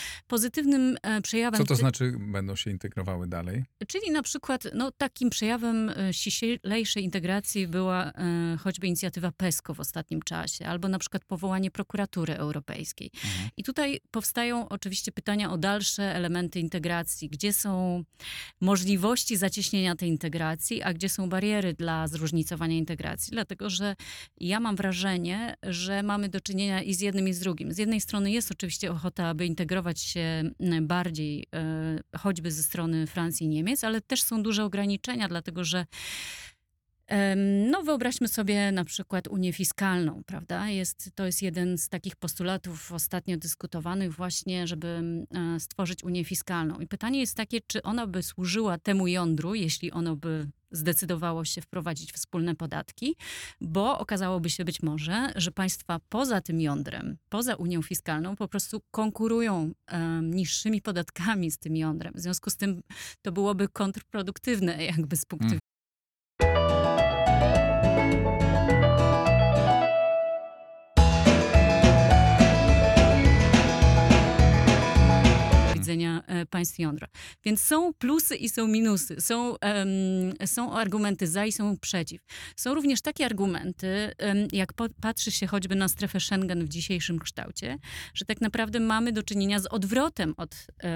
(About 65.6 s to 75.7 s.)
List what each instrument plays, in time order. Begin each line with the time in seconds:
66.40 steel-string acoustic guitar E2, upright bass E2, upright piano B4 E5 G#5, clean electric guitar B4
66.55 upright piano B4 E5 B5, clean electric guitar D5
66.69 steel-string acoustic guitar D3 G#3 B3 E4, upright piano B4 E5 G#5
66.84 steel-string acoustic guitar B3 E4, upright piano B4 E5 G#5
66.98 upright bass C#2, steel-string acoustic guitar B2, clean electric guitar E5, upright piano G#5
67.11 upright piano B4 E5 G#5, clean electric guitar E5
67.26 upright bass B1, steel-string acoustic guitar D3 G#3 B3 E4, upright piano E5 G#5, clean electric guitar F#5
67.39 steel-string acoustic guitar B3 E4, upright piano B4 E5 G#5, clean electric guitar E5
67.53 upright bass A1, steel-string acoustic guitar A2, upright piano C#5 E5 A5
67.69 upright piano C#5 E5 A5
67.83 upright bass A1, steel-string acoustic guitar E3 G3 C#4 E4, upright piano C#5 E5 A5
67.97 steel-string acoustic guitar C#4 E4, clean electric guitar A4, upright piano C#5 E5 A5
68.11 upright bass G1, steel-string acoustic guitar E2, upright piano C#5 E5 A5
68.25 upright piano C#5 E5 A5
68.40 upright bass F#1, steel-string acoustic guitar E3 G3 C#4 E4, upright piano C#5 E5 A5
68.53 steel-string acoustic guitar C#4 E4, upright piano C#5 E5 A5
68.68 upright bass E1, steel-string acoustic guitar E2, upright piano B4 E5 G#5, clean electric guitar B4
68.82 upright piano B4 E5 G#5, clean electric guitar D5
68.96 steel-string acoustic guitar D3 G#3 B3 E4, upright piano B4 E5 G#5
69.11 steel-string acoustic guitar B3 E4, upright piano B4 E5 G#5
69.26 upright bass B1, steel-string acoustic guitar B2, upright piano B4 E5 G#5, clean electric guitar E5
69.39 upright piano B4 E5 G#5, clean electric guitar E5
69.52 steel-string acoustic guitar D3 G#3, upright piano B4 E5 G#5, clean electric guitar D5
69.56 steel-string acoustic guitar B3 E4
69.67 steel-string acoustic guitar E4, upright piano B4 E5 G#5, clean electric guitar F#5
69.72 steel-string acoustic guitar B3
69.81 clean electric guitar E5
70.97 steel-string acoustic guitar E2, upright bass E2, upright piano B4 E5 G#5, kick, crash
71.11 upright piano B4 E5 G#5, ride
71.25 steel-string acoustic guitar D3 G#3 B3 E4, upright piano B4 G#5, clean electric guitar D5, snare, ride
71.39 steel-string acoustic guitar B3 E4, upright piano B4 E5 B5, ride
71.53 upright bass C#2, steel-string acoustic guitar F#2, upright piano B4 E5 G#5, clean electric guitar E5, kick, ride
71.67 upright piano B4 E5 G#5, ride
71.81 upright bass B1, steel-string acoustic guitar G#2, upright piano B4 E5 G#5, kick, snare, ride
71.94 upright piano B4 E5 G#5, ride
72.09 upright bass A1, steel-string acoustic guitar A2, upright piano C#5 E5 A5, clean electric guitar F#5, kick, ride
72.23 upright piano C#5 E5 A5, ride
72.38 upright bass A1, steel-string acoustic guitar E3 G3 C#4 E4, upright piano C#5 E5 F#5, clean electric guitar E5, snare, ride
72.52 steel-string acoustic guitar C#4 E4, upright piano C#5 E5 B5, ride
72.67 upright bass G1, steel-string acoustic guitar E2, upright piano C#5 E5 A5, clean electric guitar E5, kick, ride
72.82 upright piano C#5 E5 A5, ride
72.96 upright bass F#1, steel-string acoustic guitar E3 G3 C#4 E4, upright piano C#5 E5 G5, kick, snare, ride
73.09 steel-string acoustic guitar C#4 E4, upright piano C#5 E5 A5, ride
73.17 clean electric guitar C#5
73.24 upright bass E1, steel-string acoustic guitar E2, upright piano B4 E5 G#5, clean electric guitar B4, kick, ride
73.39 upright piano B4 E5 B5, snare, ride
73.52 steel-string acoustic guitar D3 G#3 B3 E4, upright piano B4 E5 G#5, snare, ride
73.67 steel-string acoustic guitar B3 E4, upright piano B4 E5 G#5, ride
73.81 upright bass B1, steel-string acoustic guitar B2, upright piano B4 E5 G#5, kick, ride
73.96 upright piano B4 E5 G#5, ride
74.09 steel-string acoustic guitar D3 G#3 B3 E4, upright piano B4 E5 G#5, kick, snare, ride
74.24 steel-string acoustic guitar B3 E4, upright piano B4 E5 F#5, ride
74.38 upright bass E1, steel-string acoustic guitar E2, upright piano B4 E5 F#5, kick, ride
74.52 upright piano B4 E5 G#5, ride
74.66 steel-string acoustic guitar D3 G#3 B3 E4, upright piano B4 E5 G#5, snare, ride
74.80 steel-string acoustic guitar B3 E4, upright piano B4 E5 B5, ride
74.94 upright bass B1, steel-string acoustic guitar F#2, upright piano B4 G#5, kick, ride
75.07 upright piano B4 E5 G#5, ride
75.22 steel-string acoustic guitar G#2, upright piano B4 E5 G#5, kick, snare, ride
75.37 upright piano B4 E5 G#5, ride
75.51 upright bass A1, steel-string acoustic guitar A2, upright piano C#5 E5 A5, kick, ride
75.66 upright piano C#5 E5 A5, snare, ride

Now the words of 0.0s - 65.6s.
Pozytywnym e, przejawem... Co to znaczy będą się integrowały dalej? Czyli na przykład no, takim przejawem e, ściślejszej integracji była choćby inicjatywa PESCO w ostatnim czasie, albo na przykład powołanie prokuratury europejskiej. Mhm. I tutaj powstają oczywiście pytania o dalsze elementy integracji. Gdzie są możliwości zacieśnienia tej integracji, a gdzie są bariery dla zróżnicowania integracji? Dlatego, że ja mam wrażenie, że mamy do czynienia i z jednym, i z drugim. Z jednej strony jest oczywiście ochota, aby integrować się bardziej, e, choćby ze strony Francji i Niemiec, ale też są duże ograniczenia, dlatego że no, wyobraźmy sobie na przykład Unię Fiskalną, prawda? Jest, to jest jeden z takich postulatów ostatnio dyskutowanych, właśnie, żeby stworzyć Unię Fiskalną. I pytanie jest takie, czy ona by służyła temu jądru, jeśli ono by zdecydowało się wprowadzić wspólne podatki, bo okazałoby się być może, że państwa poza tym jądrem, poza Unią Fiskalną po prostu konkurują um, niższymi podatkami z tym jądrem. W związku z tym to byłoby kontrproduktywne jakby z punktu mhm.